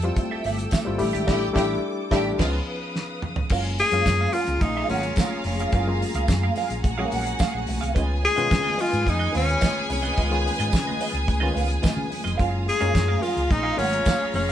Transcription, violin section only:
0, 0, Header, 1, 2, 480
1, 0, Start_track
1, 0, Tempo, 555556
1, 1112, Time_signature, 4, 2, 24, 8
1, 12537, End_track
2, 0, Start_track
2, 0, Title_t, "Violin section"
2, 0, Program_c, 0, 48
2, 0, Note_on_c, 0, 69, 87
2, 0, Note_on_c, 0, 81, 107
2, 603, Note_off_c, 0, 81, 0
2, 604, Note_off_c, 0, 69, 0
2, 871, Note_on_c, 0, 67, 82
2, 871, Note_on_c, 0, 79, 93
2, 1101, Note_off_c, 0, 79, 0
2, 1103, Note_off_c, 0, 67, 0
2, 1111, Note_on_c, 0, 79, 107
2, 1113, Note_on_c, 0, 67, 105
2, 1275, Note_off_c, 0, 79, 0
2, 1276, Note_off_c, 0, 67, 0
2, 1345, Note_on_c, 0, 67, 88
2, 1345, Note_on_c, 0, 79, 108
2, 1511, Note_off_c, 0, 67, 0
2, 1511, Note_off_c, 0, 79, 0
2, 1838, Note_on_c, 0, 67, 102
2, 1841, Note_on_c, 0, 79, 103
2, 1998, Note_off_c, 0, 67, 0
2, 2000, Note_off_c, 0, 79, 0
2, 2060, Note_on_c, 0, 65, 101
2, 2061, Note_on_c, 0, 77, 93
2, 2228, Note_off_c, 0, 65, 0
2, 2229, Note_off_c, 0, 77, 0
2, 3040, Note_on_c, 0, 65, 97
2, 3044, Note_on_c, 0, 77, 102
2, 5881, Note_off_c, 0, 65, 0
2, 5883, Note_off_c, 0, 77, 0
2, 5912, Note_on_c, 0, 66, 91
2, 5916, Note_on_c, 0, 78, 105
2, 6852, Note_off_c, 0, 66, 0
2, 6854, Note_off_c, 0, 78, 0
2, 6870, Note_on_c, 0, 68, 107
2, 6873, Note_on_c, 0, 80, 110
2, 10676, Note_off_c, 0, 68, 0
2, 10677, Note_off_c, 0, 80, 0
2, 10713, Note_on_c, 0, 77, 102
2, 10717, Note_on_c, 0, 65, 95
2, 12537, Note_off_c, 0, 65, 0
2, 12537, Note_off_c, 0, 77, 0
2, 12537, End_track
0, 0, End_of_file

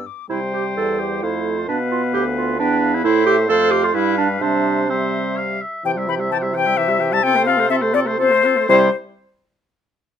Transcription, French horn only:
0, 0, Header, 1, 2, 480
1, 0, Start_track
1, 0, Key_signature, 0, "major"
1, 0, Tempo, 466200
1, 310, Time_signature, 3, 2, 24, 8
1, 1265, Tempo, 452148
1, 4145, Tempo, 478088
1, 6065, Tempo, 461894
1, 7985, Tempo, 488599
1, 10430, End_track
2, 0, Start_track
2, 0, Title_t, "French horn"
2, 0, Program_c, 0, 60
2, 304, Note_on_c, 0, 55, 55
2, 1258, Note_on_c, 0, 57, 54
2, 1274, Note_off_c, 0, 55, 0
2, 1742, Note_off_c, 0, 57, 0
2, 1748, Note_on_c, 0, 59, 73
2, 2692, Note_off_c, 0, 59, 0
2, 2712, Note_on_c, 0, 59, 75
2, 3188, Note_on_c, 0, 57, 80
2, 3204, Note_off_c, 0, 59, 0
2, 3657, Note_off_c, 0, 57, 0
2, 3664, Note_on_c, 0, 57, 77
2, 4146, Note_on_c, 0, 55, 70
2, 4161, Note_off_c, 0, 57, 0
2, 4609, Note_off_c, 0, 55, 0
2, 4615, Note_on_c, 0, 55, 71
2, 5090, Note_off_c, 0, 55, 0
2, 5096, Note_on_c, 0, 55, 68
2, 5809, Note_off_c, 0, 55, 0
2, 6053, Note_on_c, 0, 52, 74
2, 6181, Note_on_c, 0, 55, 73
2, 6196, Note_off_c, 0, 52, 0
2, 6297, Note_on_c, 0, 52, 71
2, 6312, Note_off_c, 0, 55, 0
2, 6415, Note_on_c, 0, 55, 54
2, 6431, Note_off_c, 0, 52, 0
2, 6534, Note_off_c, 0, 55, 0
2, 6540, Note_on_c, 0, 52, 58
2, 6656, Note_on_c, 0, 55, 59
2, 6671, Note_off_c, 0, 52, 0
2, 6773, Note_on_c, 0, 52, 62
2, 6789, Note_off_c, 0, 55, 0
2, 6900, Note_on_c, 0, 55, 67
2, 6915, Note_off_c, 0, 52, 0
2, 7007, Note_off_c, 0, 55, 0
2, 7013, Note_on_c, 0, 52, 67
2, 7130, Note_on_c, 0, 55, 67
2, 7146, Note_off_c, 0, 52, 0
2, 7248, Note_on_c, 0, 52, 69
2, 7263, Note_off_c, 0, 55, 0
2, 7374, Note_on_c, 0, 55, 75
2, 7389, Note_off_c, 0, 52, 0
2, 7491, Note_off_c, 0, 55, 0
2, 7497, Note_on_c, 0, 60, 92
2, 7620, Note_on_c, 0, 57, 82
2, 7636, Note_off_c, 0, 60, 0
2, 7733, Note_on_c, 0, 60, 83
2, 7749, Note_off_c, 0, 57, 0
2, 7852, Note_on_c, 0, 57, 67
2, 7868, Note_off_c, 0, 60, 0
2, 7971, Note_off_c, 0, 57, 0
2, 7977, Note_on_c, 0, 60, 80
2, 8097, Note_on_c, 0, 57, 82
2, 8112, Note_off_c, 0, 60, 0
2, 8216, Note_on_c, 0, 60, 84
2, 8230, Note_off_c, 0, 57, 0
2, 8332, Note_on_c, 0, 57, 87
2, 8346, Note_off_c, 0, 60, 0
2, 8457, Note_off_c, 0, 57, 0
2, 8462, Note_on_c, 0, 60, 83
2, 8584, Note_on_c, 0, 57, 83
2, 8598, Note_off_c, 0, 60, 0
2, 8712, Note_on_c, 0, 60, 76
2, 8727, Note_off_c, 0, 57, 0
2, 8834, Note_on_c, 0, 57, 68
2, 8849, Note_off_c, 0, 60, 0
2, 8947, Note_off_c, 0, 57, 0
2, 8953, Note_on_c, 0, 55, 104
2, 9154, Note_off_c, 0, 55, 0
2, 10430, End_track
0, 0, End_of_file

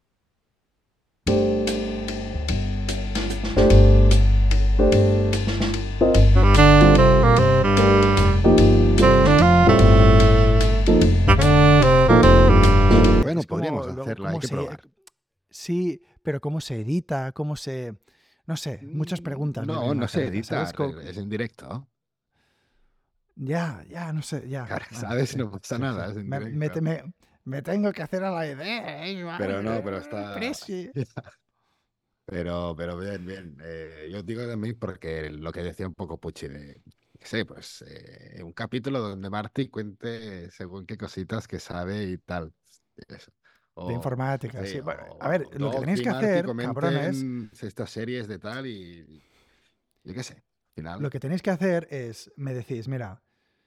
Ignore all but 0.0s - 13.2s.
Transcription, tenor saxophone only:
0, 0, Header, 1, 2, 480
1, 0, Start_track
1, 0, Tempo, 406229
1, 1501, Time_signature, 3, 2, 24, 8
1, 15629, End_track
2, 0, Start_track
2, 0, Title_t, "Tenor saxophone"
2, 0, Program_c, 0, 66
2, 7509, Note_on_c, 0, 54, 54
2, 7601, Note_on_c, 0, 55, 74
2, 7619, Note_off_c, 0, 54, 0
2, 7760, Note_off_c, 0, 55, 0
2, 7771, Note_on_c, 0, 62, 88
2, 8205, Note_off_c, 0, 62, 0
2, 8250, Note_on_c, 0, 60, 78
2, 8548, Note_on_c, 0, 58, 78
2, 8566, Note_off_c, 0, 60, 0
2, 8729, Note_on_c, 0, 60, 84
2, 8747, Note_off_c, 0, 58, 0
2, 9019, Note_off_c, 0, 60, 0
2, 9026, Note_on_c, 0, 55, 74
2, 9931, Note_off_c, 0, 55, 0
2, 10663, Note_on_c, 0, 60, 78
2, 10961, Note_on_c, 0, 62, 79
2, 10979, Note_off_c, 0, 60, 0
2, 11134, Note_on_c, 0, 65, 83
2, 11152, Note_off_c, 0, 62, 0
2, 11425, Note_off_c, 0, 65, 0
2, 11445, Note_on_c, 0, 57, 81
2, 12818, Note_off_c, 0, 57, 0
2, 13333, Note_on_c, 0, 55, 77
2, 13383, Note_off_c, 0, 55, 0
2, 13457, Note_on_c, 0, 61, 65
2, 13507, Note_on_c, 0, 62, 88
2, 13525, Note_off_c, 0, 61, 0
2, 13980, Note_on_c, 0, 60, 80
2, 13998, Note_off_c, 0, 62, 0
2, 14275, Note_off_c, 0, 60, 0
2, 14282, Note_on_c, 0, 58, 77
2, 14442, Note_off_c, 0, 58, 0
2, 14449, Note_on_c, 0, 60, 87
2, 14763, Note_on_c, 0, 55, 73
2, 14780, Note_off_c, 0, 60, 0
2, 15629, Note_off_c, 0, 55, 0
2, 15629, End_track
0, 0, End_of_file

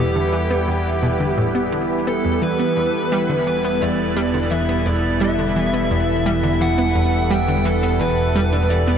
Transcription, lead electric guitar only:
0, 0, Header, 1, 2, 480
1, 0, Start_track
1, 0, Key_signature, 1, "minor"
1, 0, Tempo, 697674
1, 1668, Time_signature, 4, 2, 24, 8
1, 6177, End_track
2, 0, Start_track
2, 0, Title_t, "Lead electric guitar"
2, 0, Program_c, 0, 29
2, 0, Note_on_c, 0, 67, 83
2, 1161, Note_off_c, 0, 67, 0
2, 1432, Note_on_c, 0, 69, 81
2, 1668, Note_off_c, 0, 69, 0
2, 1670, Note_on_c, 0, 71, 86
2, 2381, Note_off_c, 0, 71, 0
2, 2389, Note_on_c, 0, 71, 86
2, 2628, Note_on_c, 0, 74, 92
2, 2636, Note_off_c, 0, 71, 0
2, 3104, Note_off_c, 0, 74, 0
2, 3107, Note_on_c, 0, 76, 94
2, 3346, Note_off_c, 0, 76, 0
2, 3349, Note_on_c, 0, 74, 96
2, 3584, Note_off_c, 0, 74, 0
2, 3586, Note_on_c, 0, 76, 101
2, 4301, Note_off_c, 0, 76, 0
2, 4310, Note_on_c, 0, 76, 100
2, 4551, Note_on_c, 0, 78, 105
2, 4556, Note_off_c, 0, 76, 0
2, 5027, Note_off_c, 0, 78, 0
2, 5029, Note_on_c, 0, 79, 102
2, 5268, Note_on_c, 0, 69, 93
2, 5276, Note_off_c, 0, 79, 0
2, 5505, Note_off_c, 0, 69, 0
2, 5507, Note_on_c, 0, 71, 102
2, 5985, Note_on_c, 0, 74, 97
2, 6002, Note_off_c, 0, 71, 0
2, 6177, Note_off_c, 0, 74, 0
2, 6177, End_track
0, 0, End_of_file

